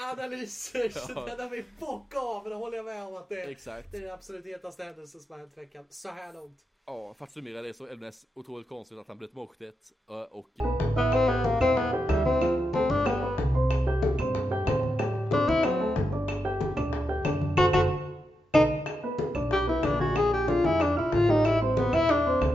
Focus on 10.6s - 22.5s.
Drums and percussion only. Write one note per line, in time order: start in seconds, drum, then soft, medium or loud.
10.64 high conga soft
10.80 high bongo medium
10.80 low bongo medium
10.80 high conga medium
10.96 high bongo soft
10.96 high conga soft
11.12 high bongo medium
11.12 high conga soft
11.12 claves medium
11.28 high conga soft
11.44 high bongo medium
11.44 high conga loud
11.61 high conga soft
11.61 low conga medium
11.61 claves medium
11.77 high bongo medium
11.77 high conga soft
11.77 low conga medium
11.93 high conga soft
12.09 high bongo medium
12.09 low bongo medium
12.09 high conga medium
12.09 claves medium
12.25 high conga medium
12.41 high bongo medium
12.41 high conga soft
12.41 claves medium
12.57 high bongo soft
12.57 high conga soft
12.73 high bongo medium
12.73 high conga medium
12.90 high bongo soft
12.90 high conga medium
13.06 high bongo medium
13.06 high conga soft
13.06 claves medium
13.22 high conga soft
13.38 high bongo medium
13.38 low bongo medium
13.38 high conga medium
13.54 high bongo soft
13.54 high conga soft
13.71 high bongo medium
13.71 high conga soft
13.71 claves medium
13.87 high conga soft
14.02 high bongo medium
14.02 high conga loud
14.19 high conga soft
14.19 low conga medium
14.19 claves medium
14.35 high bongo medium
14.35 high conga soft
14.35 low conga medium
14.52 high conga soft
14.67 high bongo medium
14.67 low bongo medium
14.67 high conga medium
14.67 claves medium
14.83 high conga medium
14.99 high bongo medium
14.99 high conga soft
14.99 claves medium
15.15 high bongo soft
15.15 high conga soft
15.31 high bongo medium
15.31 high conga loud
15.49 high conga medium
15.63 high bongo medium
15.63 high conga soft
15.63 claves medium
15.81 high conga soft
15.96 high bongo medium
15.96 low bongo medium
15.96 high conga medium
16.12 high bongo soft
16.12 high conga soft
16.28 high bongo medium
16.28 high conga soft
16.28 claves medium
16.45 high conga soft
16.61 high bongo medium
16.61 high conga loud
16.77 high conga soft
16.77 low conga medium
16.77 claves medium
16.93 high bongo medium
16.93 high conga soft
17.09 high conga soft
17.25 high bongo medium
17.25 low bongo medium
17.25 high conga medium
17.25 claves medium
17.41 high conga medium
17.57 low bongo loud
17.57 high conga loud
17.57 claves medium
17.73 low bongo medium
17.73 high conga loud
17.73 claves loud
18.54 low bongo loud
18.54 high conga loud
18.54 claves loud
18.86 high bongo medium
18.86 high conga soft
18.86 claves medium
19.03 high conga soft
19.18 high bongo medium
19.18 high conga medium
19.35 high conga soft
19.35 low conga medium
19.35 claves medium
19.51 high bongo medium
19.51 high conga soft
19.68 high conga soft
19.83 high bongo medium
19.83 low bongo medium
19.83 high conga medium
19.83 claves medium
20.00 high conga medium
20.16 high bongo medium
20.16 high conga soft
20.16 claves medium
20.32 high bongo soft
20.32 high conga soft
20.48 high bongo medium
20.48 high conga medium
20.64 high bongo soft
20.64 high conga medium
20.80 high bongo medium
20.80 claves medium
20.97 high conga soft
21.12 high bongo medium
21.12 low bongo medium
21.12 high conga medium
21.29 high bongo soft
21.29 high conga soft
21.45 high bongo medium
21.45 high conga soft
21.45 claves medium
21.61 high conga soft
21.77 high bongo medium
21.77 high conga medium
21.93 high conga soft
21.93 low conga medium
21.93 claves medium
22.09 high bongo medium
22.09 high conga soft
22.26 high conga soft
22.42 high bongo medium
22.42 low bongo medium
22.42 high conga medium
22.42 claves medium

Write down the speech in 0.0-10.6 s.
analyser. Så Ja. den har vi bockat av. Det håller jag med om att det, Exakt. det är den absolut hetaste händelsen som har hänt i veckan. Så här långt. Ja, för att summera det så är Elfsnäs otroligt konstigt att han bröt målet och